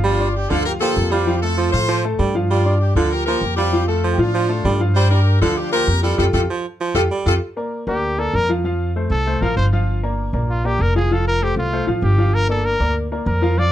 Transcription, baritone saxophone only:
0.04 G3
0.50 D3
0.82 F3
1.12 G3
1.58 F3
1.89 F3
2.19 G3
2.51 G3
2.97 D3
3.28 F3
3.58 G3
4.04 F3
4.34 F3
4.65 G3
4.96 G3
5.42 D3
5.73 F3
6.04 G3
6.50 F3
6.81 F3
7.11 G3

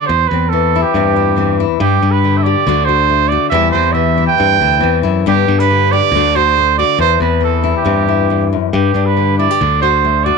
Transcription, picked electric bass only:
0.09 E2
0.31 E2
0.94 G2
1.80 G2
2.02 G2
2.67 D2
3.52 E2
3.75 E2
4.40 G2
4.61 D2
4.83 E2
5.05 F#2
5.27 G2
5.48 G2
6.12 D2
6.99 E2
7.20 E2
7.86 G2
8.73 G2
8.94 G2
9.61 D2

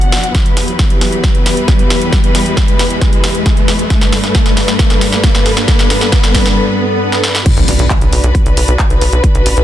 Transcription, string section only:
Already playing: B2 B3 D4 F#4 F#5
0.35 E2 E3 B3 G4 B4
3.90 G2 G3 D4 A4 B4
7.46 D4 F#4 B4

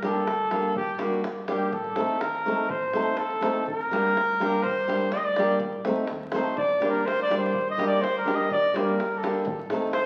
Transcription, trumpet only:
0.07 A4
0.77 G4
0.99 F#4
1.49 G4
1.73 A4
2.20 A#4
2.70 C5
3.18 A4
3.67 A#4
4.63 C5
5.12 D5
5.17 D#5
5.25 D5
6.33 C5
6.57 D5
6.90 A#4
7.06 C5
7.23 D5
7.37 C5
7.70 D#5
7.87 D5
8.01 C5
8.18 A#4
8.35 D#5
8.52 D5
8.76 C5
8.84 A#4
9.18 A4
9.93 C5

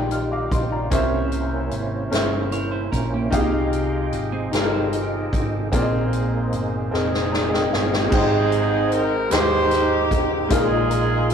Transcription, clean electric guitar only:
2.52 E4 C#5
2.71 E4 C5
2.92 C#4 A#4
3.14 A#3 G4
4.32 C4 G#4
4.53 D4 A#4
4.73 D#4 C5

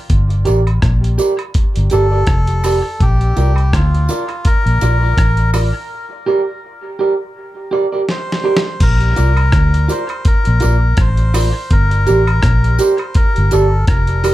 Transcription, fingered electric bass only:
0.11 G1
0.48 A1
0.83 A#1
1.77 G1
1.93 G1
2.28 F1
3.01 A#1
3.37 C2
3.74 D2
4.66 A#1
4.82 A#1
5.18 A1
8.81 A#1
9.19 C2
9.53 D2
10.47 A#1
10.64 A#1
10.98 A1
11.71 G1
12.09 A1
12.44 A#1
13.38 G1
13.53 G1
13.88 F1

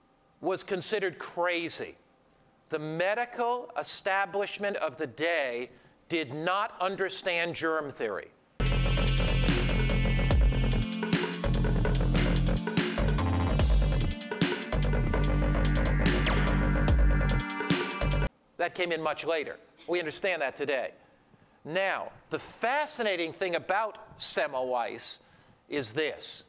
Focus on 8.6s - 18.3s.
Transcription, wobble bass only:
Already playing: F1
8.97 F1
9.28 F1
9.69 F1
9.89 F1
10.31 F1
10.41 F1
11.44 F1
11.85 F1
12.26 F1
12.98 G1
13.18 F2
13.49 G1
13.59 G1
13.70 G1
14.72 G1
15.14 G1
15.55 G1
15.85 G1
16.26 G1
16.47 G1
16.88 G1
16.99 G1
18.01 G1

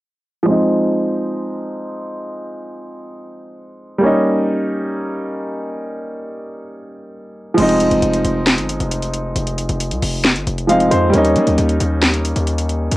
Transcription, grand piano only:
0.43 F3 G#3
0.48 C4 D#4
3.98 G3 A#3
4.03 C#4 D#4
7.54 F3 G#3
7.60 C4 D#4
10.67 F3 G#3 C4 D#4 F5
10.91 C5
11.10 G3 A#3
11.15 C#4 D#4

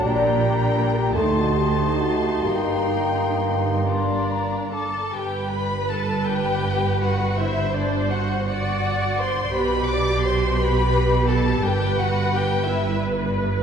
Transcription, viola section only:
Already playing: D4
1.16 D#4
3.88 D4
5.13 B4
7.40 C5
8.49 D5
9.56 G4
11.64 B4
12.68 B4

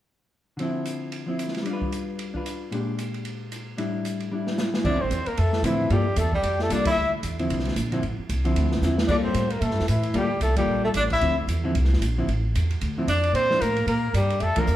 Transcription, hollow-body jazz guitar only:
0.57 D3 F3 C4
0.63 E4
1.27 F3 C4 E4
1.62 G3
1.66 D4 F4
1.73 B4
2.34 D4 F4 B4
2.71 A#2 G#3 D4
2.75 G4
3.77 A2 G3 D4 E4
4.32 G3 D4 E4
4.85 D3 F3 C4 E4
5.64 D3 F3 C4 E4
5.90 G3 A#3 F4 A4
6.70 G3 A#3 F4 A4
7.39 D3 F3 C4 E4
7.92 D3 F3 C4 E4
8.45 D3 F3 C4 E4
8.83 D3 F3 C4 E4
9.09 G3 A#3 F4 A4
10.14 G3 A#3 F4 A4
10.57 G3 A#3 F4 A4
11.21 D3 F3 C4 E4
11.64 D3 F3 C4 E4
12.18 D3 F3 C4 E4
12.98 D3 F3 C4 E4
13.50 F3 A3 D4
14.57 F3 A3 D4

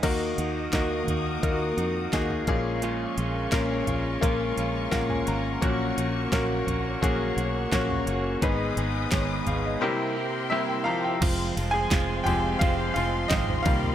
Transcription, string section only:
0.05 A#4 D#5 F#5 D#6
2.47 A#4 F5 G#5 C#6
5.63 C#5 F#5
8.42 B4 D#5 G#5 D#6
9.83 A#4 C5 G5 C6
11.23 G#3 C5 F5 C6
13.65 A#4 D#5 A#5

